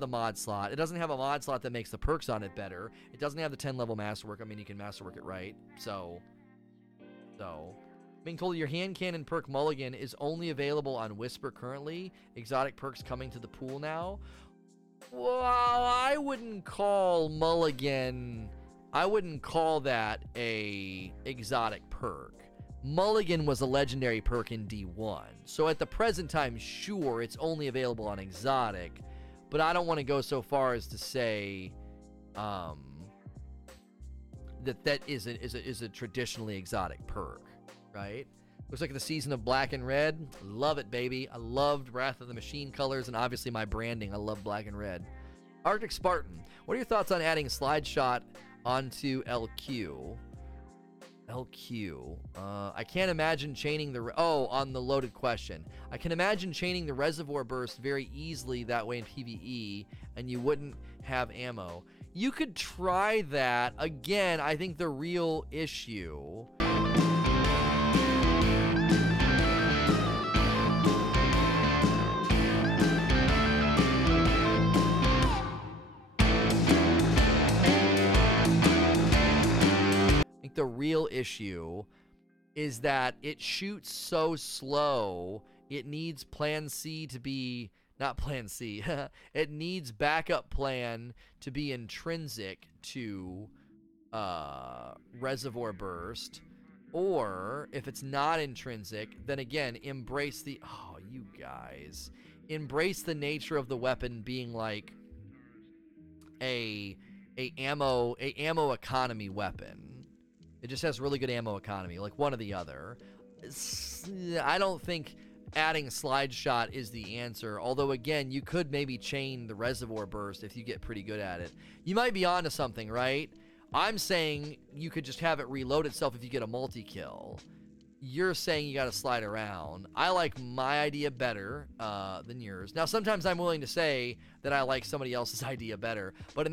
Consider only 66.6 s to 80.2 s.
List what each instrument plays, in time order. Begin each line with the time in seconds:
Already playing: picked electric bass A1, overdriven electric guitar A2 E3 A3
66.66 lead electric guitar C5
66.77 picked electric bass A1, overdriven electric guitar A2 E3
66.85 lead electric guitar D5
66.95 picked electric bass A1, overdriven electric guitar A2 E3, snare, open hi-hat
66.99 lead electric guitar C5
67.25 picked electric bass C2, overdriven electric guitar C3 G3 C4, kick
67.44 picked electric bass D2, overdriven electric guitar D3 A3 D4, kick, open hi-hat
67.93 picked electric bass C2, overdriven electric guitar C3 G3 C4, snare, open hi-hat
68.22 picked electric bass E2, overdriven electric guitar E3 B3 E4, kick
68.41 picked electric bass A1, overdriven electric guitar A2 E3 A3, kick, open hi-hat
68.72 picked electric bass A1, overdriven electric guitar A2 E3
68.76 lead electric guitar A5
68.89 picked electric bass A1, overdriven electric guitar A2 E3, lead electric guitar G5, snare, open hi-hat
69.10 lead electric guitar A5
69.20 picked electric bass C2, overdriven electric guitar C3 G3 C4, kick
69.28 lead electric guitar G5
69.38 picked electric bass A1, overdriven electric guitar A2 E3 A3, kick, open hi-hat
69.44 lead electric guitar E5
69.59 lead electric guitar G5
69.69 picked electric bass D2, overdriven electric guitar D3 A3 D4
69.75 lead electric guitar E5
69.87 picked electric bass A1, overdriven electric guitar A2 E3, snare, open hi-hat
69.92 lead electric guitar D#5
70.06 lead electric guitar D5
70.24 lead electric guitar E5
70.35 picked electric bass A1, overdriven electric guitar A2 E3 A3, kick, open hi-hat
70.39 lead electric guitar D5
70.55 lead electric guitar C5
70.66 picked electric bass A1, overdriven electric guitar A2 E3
70.70 lead electric guitar D5
70.84 picked electric bass A1, overdriven electric guitar A2 E3, lead electric guitar C5, snare, open hi-hat
71.15 picked electric bass C2, overdriven electric guitar C3 G3 C4, kick
71.33 picked electric bass A1, overdriven electric guitar A2 E3 A3, kick, open hi-hat
71.64 picked electric bass D2, overdriven electric guitar D3 A3 D4
71.81 picked electric bass A1, overdriven electric guitar A2 E3, snare, open hi-hat
72.23 snare
72.30 picked electric bass A1, overdriven electric guitar A2 E3 A3, kick, open hi-hat
72.60 picked electric bass A1, overdriven electric guitar A2 E3
72.64 lead electric guitar A5
72.78 picked electric bass A1, overdriven electric guitar A2 E3, lead electric guitar G5, snare, open hi-hat
72.98 lead electric guitar A5
73.09 picked electric bass C2, overdriven electric guitar C3 G3 C4, kick
73.15 lead electric guitar G5
73.27 picked electric bass D2, overdriven electric guitar D3 A3 D4, lead electric guitar E5, kick, open hi-hat
73.46 lead electric guitar G5
73.61 lead electric guitar E5
73.77 picked electric bass C2, overdriven electric guitar C3 G3 C4, lead electric guitar D5, snare, open hi-hat
73.93 lead electric guitar D5
74.06 picked electric bass E2, overdriven electric guitar E3 B3 E4, kick
74.10 lead electric guitar E5
74.25 picked electric bass A1, overdriven electric guitar A2 E3 A3, lead electric guitar E5, kick, open hi-hat
74.45 lead electric guitar C5
74.56 picked electric bass A1, overdriven electric guitar A2 E3
74.74 picked electric bass A1, overdriven electric guitar A2 E3, snare, open hi-hat
75.03 picked electric bass C2, overdriven electric guitar C3 G3 C4, kick
75.22 kick, crash
76.19 picked electric bass A1, overdriven electric guitar A2 E3 A3, kick, ride
76.50 picked electric bass A1, overdriven electric guitar A2 E3, ride
76.62 snare
76.67 picked electric bass E2, overdriven electric guitar E3 B3 E4, ride
76.71 snare
76.98 picked electric bass A1, overdriven electric guitar A2 E3, ride
77.10 snare
77.16 picked electric bass D2, overdriven electric guitar D3 A3 D4, kick, ride
77.47 picked electric bass A1, overdriven electric guitar A2 E3, ride
77.63 picked electric bass G2, overdriven electric guitar G3 D4 G4, ride
77.67 snare
77.97 ride
78.13 picked electric bass A1, overdriven electric guitar A2 E3 A3, kick, ride
78.45 picked electric bass A1, overdriven electric guitar A2 E3, ride
78.62 picked electric bass E2, overdriven electric guitar E3 B3 E4, snare, ride
78.93 picked electric bass A1, overdriven electric guitar A2 E3, ride
79.05 snare
79.12 picked electric bass D2, overdriven electric guitar D3 A3 D4, kick, ride
79.42 picked electric bass A1, overdriven electric guitar A2 E3, ride
79.61 picked electric bass G2, overdriven electric guitar G3 D4 G4, snare, ride
79.92 ride
80.08 picked electric bass D2, overdriven electric guitar D3 A3 D4, kick, ride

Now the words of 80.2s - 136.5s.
I think the real issue is that it shoots so slow it needs plan C to be not plan C. it needs backup plan to be intrinsic to uh, reservoir burst. Or if it's not intrinsic, then again, embrace the. Oh, you guys. Embrace the nature of the weapon being like a a ammo a ammo economy weapon. It just has really good ammo economy, like one or the other. I don't think adding slide shot is the answer. Although again, you could maybe chain the reservoir burst if you get pretty good at it. You might be onto something, right? I'm saying you could just have it reload itself if you get a multi kill. You're saying you got to slide around. I like my idea better uh, than yours. Now, sometimes I'm willing to say that I like somebody else's idea better, but in